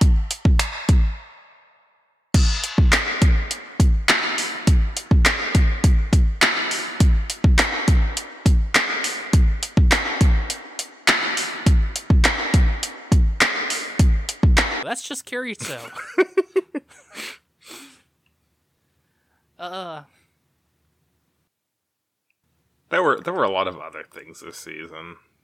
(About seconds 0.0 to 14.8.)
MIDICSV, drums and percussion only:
0, 0, Header, 1, 2, 480
1, 0, Start_track
1, 0, Tempo, 582524
1, 12, Time_signature, 4, 2, 24, 8
1, 12218, End_track
2, 0, Start_track
2, 0, Title_t, "Drums"
2, 11, Note_on_c, 9, 42, 90
2, 12, Note_on_c, 9, 36, 118
2, 93, Note_off_c, 9, 42, 0
2, 94, Note_off_c, 9, 36, 0
2, 253, Note_on_c, 9, 42, 79
2, 335, Note_off_c, 9, 42, 0
2, 372, Note_on_c, 9, 36, 94
2, 455, Note_off_c, 9, 36, 0
2, 490, Note_on_c, 9, 26, 105
2, 493, Note_on_c, 9, 42, 99
2, 572, Note_off_c, 9, 26, 0
2, 575, Note_off_c, 9, 42, 0
2, 731, Note_on_c, 9, 42, 70
2, 732, Note_on_c, 9, 36, 98
2, 814, Note_off_c, 9, 36, 0
2, 814, Note_off_c, 9, 42, 0
2, 1931, Note_on_c, 9, 36, 123
2, 1931, Note_on_c, 9, 42, 96
2, 1931, Note_on_c, 9, 49, 111
2, 2014, Note_off_c, 9, 36, 0
2, 2014, Note_off_c, 9, 42, 0
2, 2014, Note_off_c, 9, 49, 0
2, 2172, Note_on_c, 9, 42, 84
2, 2254, Note_off_c, 9, 42, 0
2, 2292, Note_on_c, 9, 36, 102
2, 2374, Note_off_c, 9, 36, 0
2, 2409, Note_on_c, 9, 39, 119
2, 2412, Note_on_c, 9, 42, 103
2, 2492, Note_off_c, 9, 39, 0
2, 2495, Note_off_c, 9, 42, 0
2, 2651, Note_on_c, 9, 42, 76
2, 2652, Note_on_c, 9, 36, 105
2, 2733, Note_off_c, 9, 42, 0
2, 2734, Note_off_c, 9, 36, 0
2, 2891, Note_on_c, 9, 42, 94
2, 2973, Note_off_c, 9, 42, 0
2, 3129, Note_on_c, 9, 36, 96
2, 3131, Note_on_c, 9, 42, 80
2, 3211, Note_off_c, 9, 36, 0
2, 3213, Note_off_c, 9, 42, 0
2, 3369, Note_on_c, 9, 39, 121
2, 3370, Note_on_c, 9, 42, 79
2, 3451, Note_off_c, 9, 39, 0
2, 3453, Note_off_c, 9, 42, 0
2, 3610, Note_on_c, 9, 46, 80
2, 3693, Note_off_c, 9, 46, 0
2, 3851, Note_on_c, 9, 36, 120
2, 3851, Note_on_c, 9, 42, 97
2, 3933, Note_off_c, 9, 42, 0
2, 3934, Note_off_c, 9, 36, 0
2, 4092, Note_on_c, 9, 42, 85
2, 4175, Note_off_c, 9, 42, 0
2, 4212, Note_on_c, 9, 36, 97
2, 4294, Note_off_c, 9, 36, 0
2, 4329, Note_on_c, 9, 39, 119
2, 4332, Note_on_c, 9, 42, 110
2, 4412, Note_off_c, 9, 39, 0
2, 4415, Note_off_c, 9, 42, 0
2, 4571, Note_on_c, 9, 42, 80
2, 4572, Note_on_c, 9, 36, 104
2, 4653, Note_off_c, 9, 42, 0
2, 4654, Note_off_c, 9, 36, 0
2, 4811, Note_on_c, 9, 42, 93
2, 4812, Note_on_c, 9, 36, 107
2, 4894, Note_off_c, 9, 36, 0
2, 4894, Note_off_c, 9, 42, 0
2, 5049, Note_on_c, 9, 36, 100
2, 5051, Note_on_c, 9, 42, 75
2, 5131, Note_off_c, 9, 36, 0
2, 5134, Note_off_c, 9, 42, 0
2, 5290, Note_on_c, 9, 39, 122
2, 5291, Note_on_c, 9, 42, 79
2, 5372, Note_off_c, 9, 39, 0
2, 5373, Note_off_c, 9, 42, 0
2, 5531, Note_on_c, 9, 46, 83
2, 5613, Note_off_c, 9, 46, 0
2, 5771, Note_on_c, 9, 42, 96
2, 5772, Note_on_c, 9, 36, 127
2, 5854, Note_off_c, 9, 36, 0
2, 5854, Note_off_c, 9, 42, 0
2, 6013, Note_on_c, 9, 42, 87
2, 6095, Note_off_c, 9, 42, 0
2, 6132, Note_on_c, 9, 36, 102
2, 6215, Note_off_c, 9, 36, 0
2, 6250, Note_on_c, 9, 39, 116
2, 6253, Note_on_c, 9, 42, 107
2, 6332, Note_off_c, 9, 39, 0
2, 6335, Note_off_c, 9, 42, 0
2, 6491, Note_on_c, 9, 42, 79
2, 6492, Note_on_c, 9, 36, 103
2, 6574, Note_off_c, 9, 42, 0
2, 6575, Note_off_c, 9, 36, 0
2, 6732, Note_on_c, 9, 42, 91
2, 6814, Note_off_c, 9, 42, 0
2, 6969, Note_on_c, 9, 36, 100
2, 6971, Note_on_c, 9, 42, 78
2, 7052, Note_off_c, 9, 36, 0
2, 7053, Note_off_c, 9, 42, 0
2, 7210, Note_on_c, 9, 39, 117
2, 7211, Note_on_c, 9, 42, 83
2, 7292, Note_off_c, 9, 39, 0
2, 7294, Note_off_c, 9, 42, 0
2, 7450, Note_on_c, 9, 46, 86
2, 7533, Note_off_c, 9, 46, 0
2, 7691, Note_on_c, 9, 42, 93
2, 7692, Note_on_c, 9, 36, 127
2, 7773, Note_off_c, 9, 42, 0
2, 7774, Note_off_c, 9, 36, 0
2, 7932, Note_on_c, 9, 42, 85
2, 8015, Note_off_c, 9, 42, 0
2, 8052, Note_on_c, 9, 36, 105
2, 8135, Note_off_c, 9, 36, 0
2, 8170, Note_on_c, 9, 39, 110
2, 8173, Note_on_c, 9, 42, 106
2, 8252, Note_off_c, 9, 39, 0
2, 8255, Note_off_c, 9, 42, 0
2, 8411, Note_on_c, 9, 42, 76
2, 8412, Note_on_c, 9, 36, 101
2, 8494, Note_off_c, 9, 42, 0
2, 8495, Note_off_c, 9, 36, 0
2, 8652, Note_on_c, 9, 42, 92
2, 8734, Note_off_c, 9, 42, 0
2, 8891, Note_on_c, 9, 42, 77
2, 8974, Note_off_c, 9, 42, 0
2, 9130, Note_on_c, 9, 39, 120
2, 9131, Note_on_c, 9, 42, 81
2, 9212, Note_off_c, 9, 39, 0
2, 9213, Note_off_c, 9, 42, 0
2, 9371, Note_on_c, 9, 46, 84
2, 9453, Note_off_c, 9, 46, 0
2, 9612, Note_on_c, 9, 36, 120
2, 9612, Note_on_c, 9, 42, 95
2, 9694, Note_off_c, 9, 36, 0
2, 9694, Note_off_c, 9, 42, 0
2, 9852, Note_on_c, 9, 42, 85
2, 9935, Note_off_c, 9, 42, 0
2, 9972, Note_on_c, 9, 36, 103
2, 10054, Note_off_c, 9, 36, 0
2, 10090, Note_on_c, 9, 39, 119
2, 10093, Note_on_c, 9, 42, 106
2, 10172, Note_off_c, 9, 39, 0
2, 10175, Note_off_c, 9, 42, 0
2, 10331, Note_on_c, 9, 42, 80
2, 10332, Note_on_c, 9, 36, 105
2, 10414, Note_off_c, 9, 36, 0
2, 10414, Note_off_c, 9, 42, 0
2, 10572, Note_on_c, 9, 42, 91
2, 10654, Note_off_c, 9, 42, 0
2, 10809, Note_on_c, 9, 36, 97
2, 10811, Note_on_c, 9, 42, 72
2, 10891, Note_off_c, 9, 36, 0
2, 10894, Note_off_c, 9, 42, 0
2, 11050, Note_on_c, 9, 39, 120
2, 11051, Note_on_c, 9, 42, 82
2, 11132, Note_off_c, 9, 39, 0
2, 11133, Note_off_c, 9, 42, 0
2, 11291, Note_on_c, 9, 46, 83
2, 11373, Note_off_c, 9, 46, 0
2, 11531, Note_on_c, 9, 42, 91
2, 11532, Note_on_c, 9, 36, 122
2, 11614, Note_off_c, 9, 36, 0
2, 11614, Note_off_c, 9, 42, 0
2, 11773, Note_on_c, 9, 42, 83
2, 11855, Note_off_c, 9, 42, 0
2, 11892, Note_on_c, 9, 36, 101
2, 11974, Note_off_c, 9, 36, 0
2, 12010, Note_on_c, 9, 39, 113
2, 12013, Note_on_c, 9, 42, 104
2, 12092, Note_off_c, 9, 39, 0
2, 12095, Note_off_c, 9, 42, 0
2, 12218, End_track
0, 0, End_of_file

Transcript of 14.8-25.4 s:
That's just Kirito." uh, There were there were a lot of other things this season.